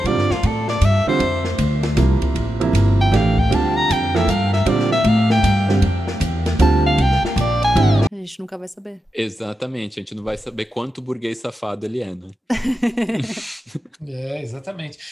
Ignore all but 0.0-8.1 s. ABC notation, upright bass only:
X:1
M:3/4
L:1/8
Q:"Swing" 1/4=156
K:Gdor
V:1 name="Upright bass" clef=bass
(3B,, G,, F,, A,,2 G,, z | F,,2 D,,2 C,, z | A,,,2 G,,,2 A,,,2 | D,,2 F,,2 G,,2 |
B,,2 A,,2 G,,2 | F,,2 E,,2 D,,2 | C,, z B,,,2 _A,,,2 |]